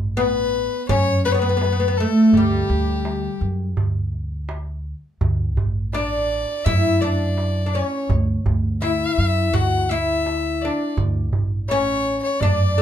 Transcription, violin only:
0.17 B4
0.89 C#5
1.25 B4
1.32 C#5
1.39 B4
1.97 A4
2.34 G4
5.94 D5
6.65 E5
7.01 D5
7.73 C#5
8.82 E5
9.54 F#5
9.89 E5
10.61 D5
11.69 C#5
12.23 C#5
12.40 D5

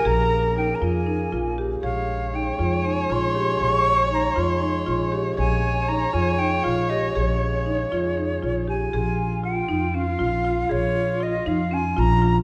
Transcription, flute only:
0.07 A#5
0.58 G5
0.75 A#5
0.84 G#5
1.84 F5
2.35 G5
2.86 G#5
3.12 C6
3.62 C#6
4.14 A#5
4.39 C6
5.39 G#5
5.88 A#5
6.14 G#5
6.39 G5
6.64 F5
6.89 D#5
7.16 C#5
8.69 G#5
9.44 G5
9.95 F5
10.71 C#5
11.23 D#5
11.48 F5
11.74 G#5
11.99 A#5

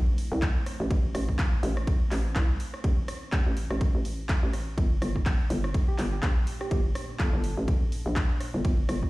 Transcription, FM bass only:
Already playing: A#1
0.32 C2
0.80 A1
0.91 A1
1.15 A1
1.63 A1
2.11 A1
2.36 C2
2.84 A1
3.32 A1
3.46 A1
3.71 A1
3.95 A1
4.43 A1
4.78 G1
5.02 G1
5.50 G1
5.99 G1
6.23 A#1
6.71 G1
7.20 G1
7.33 G1
7.58 A1
8.06 A#1
8.54 G1
8.65 G1
8.89 G1

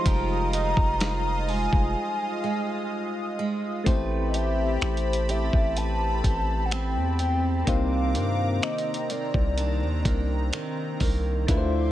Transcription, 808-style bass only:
0.06 F1
0.77 F1
1.73 F1
3.87 A1
4.82 A1
5.53 A1
6.24 A1
6.96 E2
7.67 C2
8.15 G2
9.34 C2
9.82 D#2
10.05 C2
11.01 C2
11.49 D2

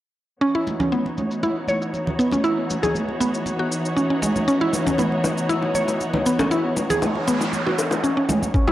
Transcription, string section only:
0.42 E3 B3 D#4 F#4 C#5
8.54 E3 B3 D#4 F#4 C#5

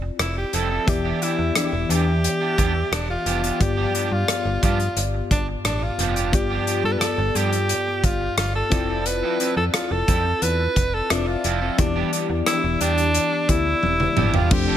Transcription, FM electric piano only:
Already playing: C4 E4 F4 D5
0.86 E3 B3 G4 D5 E5
3.60 G2 B3 F4 G4 D5
6.32 G2 B3 F4 G4 D5
8.70 C4 E4 F4 D5
11.10 C4 F4 D5 E5
11.78 E3 B3 E4 G4 D5
13.49 B3 E4 G4 D5
14.50 F3 A3 C4 D4 C5

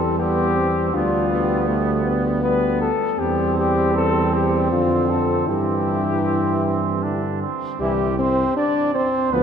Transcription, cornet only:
Already playing: A4
0.19 G4
0.94 F4
2.43 B4
2.82 A4
3.19 G4
3.58 G4
3.97 A4
4.34 G4
4.72 F4
5.10 A4
5.49 G4
7.82 E4
9.34 B4

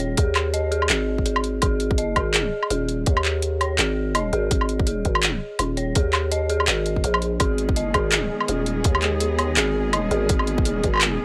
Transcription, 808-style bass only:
Already playing: D#1
0.18 D#2
0.90 G#1
1.62 G#1
1.99 G1
2.16 G#1
2.71 D#1
3.07 D#2
3.79 G#1
4.33 G#1
4.51 G#1
5.05 G#1
5.60 D#1
5.96 D#2
6.68 G#1
7.04 A#1
7.40 G#1
7.95 G#1
8.49 D#1
8.85 D#2
9.57 G#1
10.11 G#1
10.29 G#1
10.84 G#1

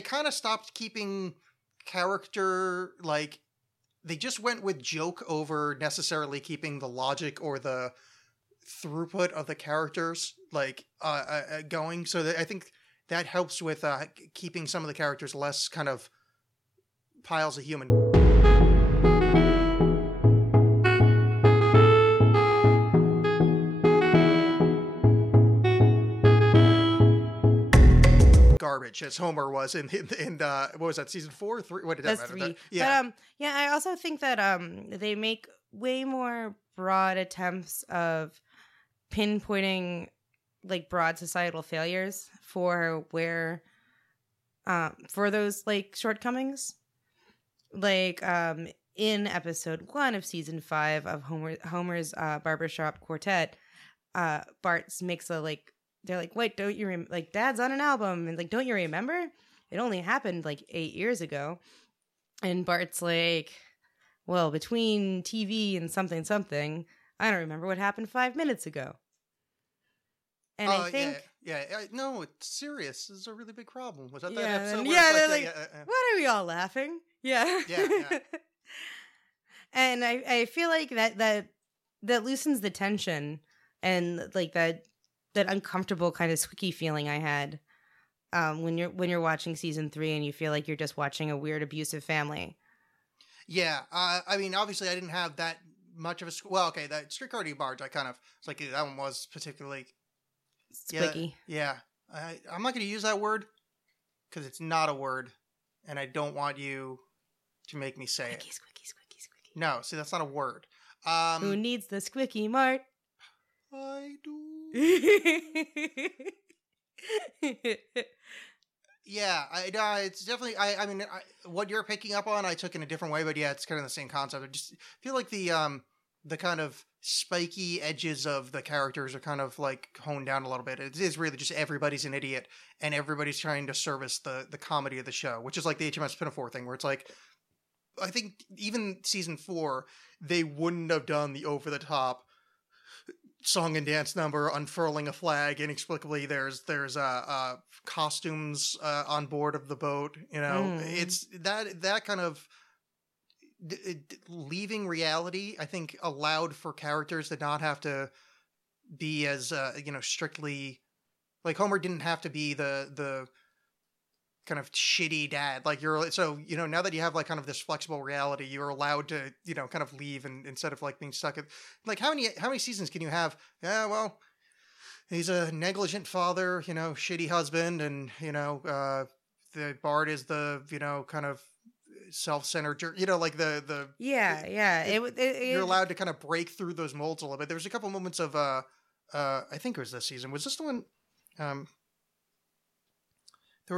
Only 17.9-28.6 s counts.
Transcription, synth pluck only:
Already playing: C#4 E4 G#4
18.13 E3 B3 D#4 F#4 G#4
18.60 E3 B3 D#4 F#4 G#4
19.03 E3 B3 D#4 F#4 G#4
19.33 E3 B3 D#4 F#4 G#4
19.80 E3 B3 D#4 F#4 G#4
20.23 A2 B3 C#4 E4 G#4
20.53 A2 B3 C#4 E4 G#4
21.00 A2 B3 C#4 E4 G#4
21.43 A2 B3 C#4 E4 G#4
21.73 A2 B3 C#4 E4 G#4
22.20 A2 B3 C#4 E4 G#4
22.64 A2 B3 C#4 E4 G#4
22.93 E3 B3 D#4 F#4 G#4
23.40 E3 B3 D#4 F#4 G#4
23.83 E3 B3 D#4 F#4 G#4
24.13 E3 B3 D#4 F#4 G#4
24.60 E3 B3 D#4 F#4 G#4
25.03 A2 B3 C#4 E4 G#4
25.33 A2 B3 C#4 E4 G#4
25.80 A2 B3 C#4 E4 G#4
26.23 A2 B3 C#4 E4 G#4
26.53 A2 B3 C#4 E4 G#4
27.00 A2 B3 C#4 E4 G#4
27.43 A2 B3 C#4 E4 G#4
27.73 B3 D#4 F#4 G#4
28.20 B3 D#4 F#4 G#4

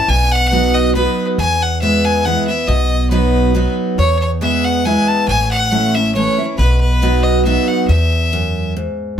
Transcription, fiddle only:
Already playing: A5
0.09 G#5
0.32 F#5
0.75 D#5
0.95 B4
1.39 G#5
1.62 F#5
1.81 E5
2.05 G#5
2.25 F#5
2.47 E5
2.67 D#5
3.10 B4
3.98 C#5
4.21 C#5
4.42 E5
4.64 F#5
4.85 G#5
5.08 A5
5.28 G#5
5.51 F#5
5.94 E5
6.14 C#5
6.58 B4
6.80 B4
7.23 D#5
7.44 E5
7.68 F#5
7.88 E5

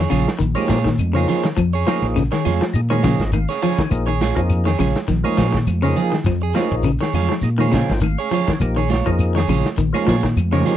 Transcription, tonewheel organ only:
0.55 F3 A#3 D#4 G4
1.14 F3 A#3 D#4 F4
1.86 F3 A#3 D#4 G#4
2.74 D#4 G#4
2.90 F3 A#3 D#4 G#4
3.04 D#5
3.33 F5
3.62 G#5
3.90 F3 A#3 D#4 G#4
4.35 F3 A#3 D#4 G#4
5.24 F3 A#3 D#4 G#4
5.82 F3 A#3 D#4 G#4
6.54 F3 A#3 D#4 G#4
7.43 D#4 G#4
7.58 F3 A#3 D#4 F4
7.72 G5
8.02 F5
8.31 C#5
8.60 F3 A#3 D#4 G4
9.05 F3 A#3 D#4 G#4
9.93 F3 A#3 D#4 F4
10.51 F3 A#3 D#4 G4

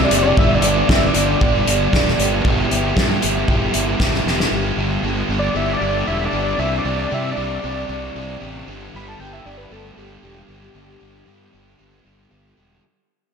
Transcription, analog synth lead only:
0.04 D5
0.22 D5
0.38 E5
0.55 D5
0.72 D5
0.91 E5
1.07 D5
1.26 D5
5.39 D5
5.57 E5
5.73 D5
5.89 D5
6.07 E5
6.25 D5
6.43 D5
6.59 E5
6.78 D5
6.96 D5
7.14 E5
7.31 D5
7.48 D5
8.96 B5
9.08 A5
9.20 G5
9.33 E5
9.46 D5
9.58 B4
9.72 A4
9.98 G4

